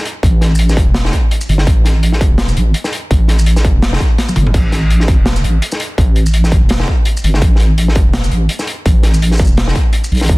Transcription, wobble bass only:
0.23 0.86 A1 loud
0.87 1.12 E1 loud
1.49 1.66 G1 medium
1.67 2.30 A1 loud
2.32 2.56 E1 loud
2.57 2.74 A1 loud
3.11 3.74 A1 loud
3.75 4.00 E1 loud
4.37 4.54 G1 medium
4.54 5.17 A1 loud
5.19 5.43 E1 loud
5.44 5.61 A1 loud
5.98 6.61 A1 loud
6.62 6.87 E1 loud
7.24 7.41 G1 medium
7.42 8.05 A1 loud
8.06 8.31 E1 loud
8.32 8.49 A1 medium
8.86 9.48 A1 loud
9.50 9.75 E1 loud
10.12 10.28 A#1 medium
10.30 10.38 A1 loud

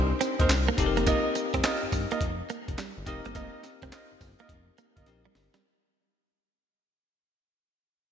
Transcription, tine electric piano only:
0.00 0.74 D4 medium
0.00 0.74 D#4 medium
0.00 0.75 G4 medium
0.00 0.75 C5 loud
0.77 3.02 C4 medium
0.77 3.03 D#4 medium
0.77 3.03 G4 medium
0.77 0.87 A4 medium
0.86 3.07 A#4 medium
3.06 5.02 C4 medium
3.06 5.03 D#4 medium
3.06 5.03 G4 medium
3.06 5.03 A#4 medium
5.07 5.64 C4 medium
5.07 5.64 D#4 medium
5.07 5.64 G4 medium
5.07 5.64 A#4 medium

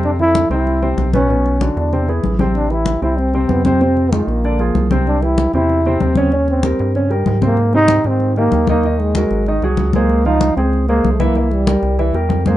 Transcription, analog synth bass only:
0.00 0.45 F2 loud
0.50 0.94 C2 medium
0.97 1.70 B1 loud
1.76 2.20 E2 medium
2.24 2.97 A1 loud
3.02 3.46 C2 medium
3.49 4.22 F2 loud
4.27 4.71 A#1 medium
4.75 5.48 C2 loud
5.54 5.97 E2 medium
6.01 6.74 D#2 medium
6.80 7.24 G2 loud
7.27 8.00 G#2 loud
8.05 8.49 G#2 medium
8.52 9.25 D#2 loud
9.31 9.60 G#1 medium
9.62 9.77 C2 medium
9.78 10.51 C#2 loud
10.57 11.01 C#2 medium
11.04 11.77 C2 medium
11.83 12.12 C2 loud
12.14 12.28 E2 medium
12.29 12.57 F2 loud

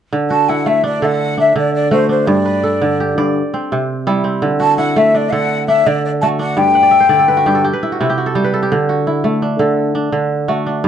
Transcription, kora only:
0.13 1.01 D3 medium
0.30 1.77 F#4 medium
0.49 2.06 E4 medium
0.66 1.91 A3 medium
0.84 1.37 D4 medium
1.02 1.54 D3 medium
1.02 2.34 A4 medium
1.38 2.09 D4 medium
1.56 2.33 D3 medium
1.91 3.91 A3 medium
1.91 3.06 F#4 medium
2.09 3.77 D4 medium
2.27 3.17 G2 medium
2.46 3.60 B4 medium
2.63 3.95 A4 medium
2.82 3.40 D3 medium
3.00 4.41 G4 medium
3.18 3.40 G2 medium
3.18 4.29 D5 medium
3.54 4.24 C4 medium
3.72 4.48 C3 medium
4.07 4.48 G3 medium
4.07 4.78 E4 medium
4.24 6.04 C4 medium
4.42 5.31 D3 medium
4.60 6.06 F#4 medium
4.78 6.35 E4 medium
4.96 6.22 A3 medium
5.14 5.68 D4 medium
5.32 5.85 D3 medium
5.32 6.64 A4 medium
5.68 6.39 D4 medium
5.86 6.62 D3 medium
6.23 8.22 A3 medium
6.23 7.36 F#4 medium
6.39 8.07 D4 medium
6.57 7.45 G2 medium
6.75 7.52 F#5 medium
6.83 7.09 D5 medium
6.91 7.94 E5 medium
7.00 7.34 C5 medium
7.09 7.68 D3 medium
7.09 8.20 D5 medium
7.19 7.54 A4 medium
7.28 7.73 B4 medium
7.37 7.70 F#4 medium
7.46 7.68 G2 medium
7.46 7.64 G4 medium
7.55 8.26 A4 medium
7.64 7.98 G4 medium
7.73 8.07 B4 medium
7.83 8.01 E4 medium
7.92 8.16 F#4 medium
8.01 8.75 C3 medium
8.01 9.07 E4 medium
8.10 8.35 G4 medium
8.18 8.41 F#4 medium
8.26 8.53 A4 medium
8.35 8.75 G3 medium
8.35 8.62 G4 medium
8.44 9.67 B4 medium
8.54 9.59 A4 medium
8.63 8.95 G4 medium
8.72 9.58 D3 medium
8.89 10.35 F#4 medium
9.07 10.64 E4 medium
9.24 10.48 A3 medium
9.42 9.94 D4 medium
9.59 10.11 D3 medium
9.59 10.88 A4 medium
9.95 10.66 D4 medium
10.12 10.88 D3 medium
10.48 10.88 A3 medium
10.48 10.88 F#4 medium
10.66 10.88 D4 medium
10.84 10.88 G2 medium

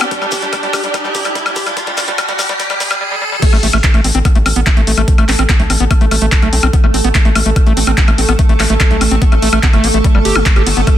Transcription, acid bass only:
0.01 0.05 B3 medium
0.11 0.14 G3 loud
0.22 0.26 G3 loud
0.32 0.42 G4 medium
0.42 0.47 G3 medium
0.53 0.55 G3 loud
0.63 0.67 G3 loud
0.73 0.83 G4 medium
0.84 0.88 G3 medium
0.94 0.97 G3 loud
1.04 1.09 G3 loud
1.15 1.25 G4 medium
1.25 1.29 G3 medium
1.35 1.38 G3 loud
1.46 1.50 G3 loud
1.56 1.66 G4 medium
1.67 1.71 G3 medium
1.77 1.79 G3 loud
1.87 1.91 G3 loud
1.98 2.00 G3 loud
2.08 2.12 G3 loud
2.18 2.21 G3 loud
2.29 2.33 G3 loud
2.39 2.41 G3 loud
2.49 2.54 G3 loud
2.60 2.62 G3 loud
2.70 2.74 G3 loud
2.80 2.83 G3 loud
2.91 2.95 G3 loud
3.01 3.04 G3 loud
3.11 3.16 G3 loud
3.22 3.24 G3 loud
3.32 3.36 G3 loud
3.42 3.45 A3 loud
3.53 3.57 A3 loud
3.63 3.67 A3 medium
3.73 3.78 A3 medium
3.94 4.01 A3 medium
4.04 4.07 C4 medium
4.15 4.19 C4 medium
4.25 4.28 B3 medium
4.35 4.38 A3 loud
4.46 4.48 C4 medium
4.56 4.60 B3 medium
4.67 4.69 A3 loud
4.77 4.81 A3 loud
4.87 4.91 A3 medium
4.98 5.02 A3 medium
5.18 5.25 A3 medium
5.29 5.31 C4 medium
5.39 5.43 C4 medium
5.49 5.52 B3 medium
5.60 5.62 A3 loud
5.70 5.73 C4 medium
5.80 5.85 B3 medium
5.91 5.93 A3 loud
6.01 6.05 A3 loud
6.11 6.16 A3 medium
6.22 6.26 A3 medium
6.42 6.49 A3 medium
6.53 6.55 C4 medium
6.63 6.67 C4 medium
6.73 6.76 B3 medium
6.84 6.86 A3 loud
6.94 6.97 C4 medium
7.04 7.09 B3 medium
7.15 7.17 A3 loud
7.25 7.29 A3 loud
7.36 7.40 A3 medium
7.46 7.50 A3 medium
7.67 7.73 A3 medium
7.77 7.79 C4 medium
7.87 7.92 C4 medium
7.98 8.00 B3 medium
8.08 8.10 A3 loud
8.18 8.21 C4 medium
8.29 8.33 B3 medium
8.39 8.41 A3 loud
8.49 8.54 A3 loud
8.60 8.64 A3 medium
8.70 8.74 A3 medium
8.91 8.97 A3 medium
9.01 9.04 C4 medium
9.11 9.16 C4 medium
9.22 9.24 B3 medium
9.32 9.35 A3 loud
9.42 9.49 A3 medium
9.53 9.59 A3 loud
9.63 9.67 B3 loud
9.73 9.85 A3 loud
9.84 9.88 B3 loud
9.94 9.98 A3 medium
10.04 10.07 G3 loud
10.15 10.19 G3 loud
10.25 10.37 G4 medium
10.35 10.40 G3 medium
10.56 10.63 G4 medium
10.66 10.69 B3 medium
10.77 10.81 B3 medium
10.87 10.90 A3 medium

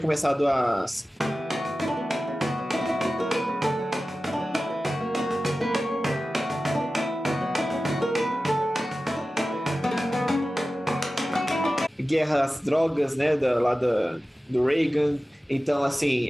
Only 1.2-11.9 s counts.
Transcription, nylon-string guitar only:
1.20 2.42 E3 medium
1.20 1.51 G4 medium
1.36 1.96 B3 medium
1.51 2.12 F#4 medium
1.82 1.87 E4 medium
1.88 2.10 D4 medium
1.97 2.40 B3 medium
2.10 2.27 D3 medium
2.10 2.41 E4 medium
2.27 2.42 C#3 medium
2.42 3.33 B2 medium
2.42 2.79 F#4 medium
2.58 3.18 F#3 medium
2.73 2.87 E4 medium
2.81 3.04 F#4 medium
2.89 3.34 E4 medium
3.05 3.19 F#4 medium
3.18 3.79 F#3 medium
3.18 3.33 A#4 medium
3.33 3.47 B2 medium
3.33 3.63 B4 medium
3.48 3.63 C#3 medium
3.63 4.54 D3 medium
3.63 3.94 A4 loud
3.79 4.39 F#3 medium
3.95 4.55 F#4 medium
4.27 4.33 E4 medium
4.33 4.54 D4 medium
4.40 4.70 F#3 medium
4.54 4.70 D3 medium
4.54 4.84 E4 loud
4.70 4.85 E3 medium
4.85 6.06 F#2 medium
4.85 5.15 F#4 medium
5.00 5.59 A#3 medium
5.17 5.46 F#4 medium
5.30 5.45 G4 medium
5.46 5.60 A#4 loud
5.60 6.04 A#3 medium
5.60 5.75 B4 medium
5.75 6.05 C#5 loud
5.91 6.04 C#4 soft
6.05 7.26 E3 medium
6.05 6.35 G4 medium
6.20 6.79 B3 medium
6.36 6.96 F#4 medium
6.51 6.66 D4 soft
6.67 6.74 E4 loud
6.75 6.97 D4 medium
6.80 7.24 B3 medium
6.97 7.27 E4 medium
7.26 8.15 B2 medium
7.26 7.88 F#4 medium
7.41 8.00 F#3 medium
7.58 8.18 E4 medium
7.72 8.46 C#4 soft
7.89 8.01 F#4 loud
8.00 8.61 F#3 medium
8.00 8.17 A#4 medium
8.17 8.31 B2 medium
8.17 8.47 B4 loud
8.32 8.46 C#3 medium
8.46 9.35 D3 medium
8.46 8.78 A4 loud
8.61 9.21 F#3 medium
8.79 9.39 F#4 loud
9.07 9.16 E4 medium
9.16 9.38 D4 medium
9.21 9.52 F#3 medium
9.37 9.52 D3 medium
9.37 9.68 E4 medium
9.52 9.67 E3 medium
9.52 10.90 F#4 medium
9.66 10.87 F#2 medium
9.83 10.41 F#3 medium
9.98 10.26 A#3 soft
10.13 10.72 C#4 soft
10.28 10.56 A#3 soft
10.42 10.86 F#3 medium
10.57 10.86 A#3 soft
10.73 10.89 C#4 soft
10.88 11.88 F#2 medium
10.88 11.32 F#3 medium
10.88 11.03 B3 medium
10.88 11.18 C#4 medium
10.88 11.48 F#4 medium
11.03 11.63 B3 medium
11.19 11.88 C#4 medium
11.33 11.88 F#3 medium
11.49 11.88 F#4 medium
11.64 11.88 B3 medium
11.78 11.88 C#3 medium

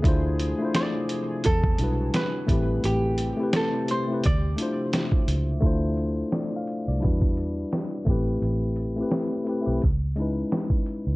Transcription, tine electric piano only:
0.02 0.40 A3 medium
0.02 0.41 D4 medium
0.02 0.42 E4 medium
0.07 0.42 F4 medium
0.07 0.43 C5 medium
0.59 1.42 A3 medium
0.59 1.43 D4 medium
0.59 1.43 E4 medium
0.63 1.44 F4 medium
0.63 1.45 C5 medium
1.78 2.48 G3 medium
1.78 2.49 D4 medium
1.78 2.49 E4 medium
1.82 2.50 F#4 medium
1.82 2.51 B4 medium
2.47 3.17 A3 medium
2.47 3.18 C4 medium
2.47 3.19 E4 medium
2.52 3.20 G4 medium
2.52 3.21 B4 medium
3.37 3.84 A3 medium
3.37 3.85 C4 medium
3.37 3.86 E4 medium
3.41 3.86 G4 medium
3.41 3.87 B4 medium
4.08 4.23 A3 medium
4.08 4.23 C4 medium
4.08 4.24 E4 medium
4.12 4.25 G4 medium
4.12 4.25 B4 medium
4.57 5.31 A3 medium
4.57 5.32 D4 medium
4.57 5.32 E4 medium
4.61 5.33 F4 medium
4.61 5.34 C5 medium
5.60 5.98 A3 loud
5.60 5.99 D4 medium
5.60 6.00 E4 medium
5.65 6.00 F4 medium
5.65 6.01 C5 loud
6.34 6.53 D5 medium
6.56 6.88 F5 medium
6.88 7.21 D5 medium
6.98 7.08 F#3 medium
6.98 7.87 D4 medium
6.98 7.88 E4 medium
7.03 7.90 G3 medium
7.03 7.89 F#4 medium
7.03 7.89 B4 medium
8.05 8.76 A3 medium
8.05 8.76 C4 medium
8.05 8.77 E4 medium
8.10 8.78 G4 medium
8.10 8.79 B4 loud
8.96 9.33 A3 medium
8.96 9.34 C4 medium
8.96 9.34 E4 medium
9.01 9.35 G4 medium
9.01 9.36 B4 medium
9.45 9.60 A3 medium
9.45 9.60 C4 medium
9.45 9.61 E4 medium
9.49 9.62 G4 medium
9.49 9.63 B4 medium
9.62 9.79 A3 medium
9.62 9.79 C4 medium
9.62 9.80 E4 medium
9.66 9.81 G4 medium
9.66 9.82 B4 medium
10.16 10.90 G#3 medium
10.16 10.90 C#4 medium
10.16 10.91 D#4 medium
10.20 10.92 E4 medium
10.20 10.92 B4 medium

